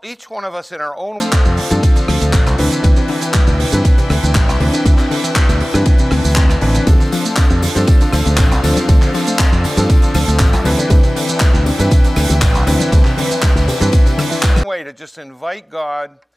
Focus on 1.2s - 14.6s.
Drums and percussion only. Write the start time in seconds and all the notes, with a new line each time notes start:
1.21 closed hi-hat, shaker
1.33 kick, clap, closed hi-hat, ride, shaker
1.45 shaker
1.57 open hi-hat
1.71 closed hi-hat, shaker
1.83 kick, closed hi-hat, ride, shaker
1.96 closed hi-hat, shaker
2.08 cross-stick, open hi-hat
2.21 closed hi-hat, shaker
2.33 kick, clap, closed hi-hat, ride, shaker
2.47 cross-stick, closed hi-hat, shaker
2.58 open hi-hat
2.71 closed hi-hat, shaker
2.84 kick, closed hi-hat, ride, shaker
2.96 shaker
3.08 open hi-hat
3.22 closed hi-hat, shaker
3.34 kick, clap, closed hi-hat, ride, shaker
3.47 shaker
3.60 open hi-hat
3.72 closed hi-hat, shaker
3.85 kick, closed hi-hat, ride, shaker
3.98 closed hi-hat, shaker
4.10 cross-stick, open hi-hat
4.23 closed hi-hat, shaker
4.35 kick, clap, closed hi-hat, ride, shaker
4.49 cross-stick, closed hi-hat, shaker
4.60 open hi-hat
4.73 closed hi-hat, shaker
4.86 kick, closed hi-hat, ride, shaker
4.98 clap, closed hi-hat, shaker
5.11 open hi-hat
5.24 closed hi-hat, shaker
5.36 kick, clap, closed hi-hat, ride, shaker
5.49 closed hi-hat, shaker
5.60 open hi-hat
5.74 cross-stick, closed hi-hat, shaker
5.86 kick, closed hi-hat, ride, shaker
5.98 closed hi-hat, shaker
6.11 cross-stick, open hi-hat
6.24 open hi-hat, shaker
6.36 kick, clap, ride, shaker
6.50 cross-stick, closed hi-hat, shaker
6.61 open hi-hat
6.75 closed hi-hat, shaker
6.87 kick, closed hi-hat, ride, tambourine, high bongo, shaker
7.00 tambourine, shaker
7.12 open hi-hat, tambourine
7.25 closed hi-hat, tambourine, shaker
7.36 kick, clap, closed hi-hat, ride, tambourine, shaker
7.50 shaker
7.62 open hi-hat, tambourine, high bongo
7.76 closed hi-hat, tambourine, shaker
7.87 kick, closed hi-hat, ride, tambourine, shaker
8.01 closed hi-hat, tambourine, shaker
8.13 cross-stick, open hi-hat, tambourine
8.25 closed hi-hat, tambourine, high bongo, shaker
8.37 kick, clap, closed hi-hat, ride, tambourine, shaker
8.51 cross-stick, closed hi-hat, tambourine, shaker
8.64 open hi-hat, tambourine
8.77 closed hi-hat, tambourine, high conga, shaker
8.88 kick, closed hi-hat, ride, tambourine, high bongo, shaker
9.02 clap, tambourine, shaker
9.13 open hi-hat, tambourine, high bongo
9.27 closed hi-hat, tambourine, shaker
9.39 kick, clap, closed hi-hat, ride, tambourine, shaker
9.53 shaker
9.64 open hi-hat, tambourine, high bongo
9.77 closed hi-hat, tambourine, shaker
9.90 kick, closed hi-hat, ride, tambourine, shaker
10.02 closed hi-hat, tambourine, shaker
10.14 cross-stick, open hi-hat, tambourine, high conga
10.28 closed hi-hat, tambourine, shaker
10.39 kick, clap, closed hi-hat, ride, tambourine, shaker
10.53 cross-stick, closed hi-hat, tambourine, high conga, shaker
10.65 open hi-hat, tambourine, high conga
10.78 closed hi-hat, tambourine, high bongo, shaker
10.90 kick, closed hi-hat, ride, tambourine, high bongo, shaker
11.03 tambourine, shaker
11.16 open hi-hat, tambourine
11.29 closed hi-hat, tambourine, shaker
11.40 kick, clap, closed hi-hat, ride, tambourine, shaker
11.54 shaker
11.66 open hi-hat, tambourine, high bongo
11.80 closed hi-hat, tambourine, shaker
11.91 kick, closed hi-hat, ride, tambourine, shaker
12.04 closed hi-hat, tambourine, shaker
12.16 cross-stick, open hi-hat, tambourine
12.29 closed hi-hat, tambourine, high bongo, shaker
12.42 kick, clap, closed hi-hat, ride, tambourine, shaker
12.54 cross-stick, closed hi-hat, tambourine, shaker
12.67 open hi-hat, tambourine
12.80 closed hi-hat, tambourine, high conga, shaker
12.92 kick, closed hi-hat, ride, tambourine, high bongo, shaker
13.05 clap, tambourine, shaker
13.17 open hi-hat, tambourine, high bongo, high conga
13.31 closed hi-hat, tambourine, shaker
13.42 kick, clap, closed hi-hat, ride, tambourine, shaker
13.57 tambourine, shaker
13.68 open hi-hat, tambourine, high bongo
13.81 closed hi-hat, tambourine, shaker
13.92 kick, closed hi-hat, ride, tambourine, shaker
14.06 closed hi-hat, tambourine, shaker
14.18 cross-stick, open hi-hat, tambourine, high conga
14.31 open hi-hat, tambourine, shaker
14.43 kick, clap, ride, tambourine, shaker
14.56 cross-stick, closed hi-hat, tambourine, high conga, low conga, shaker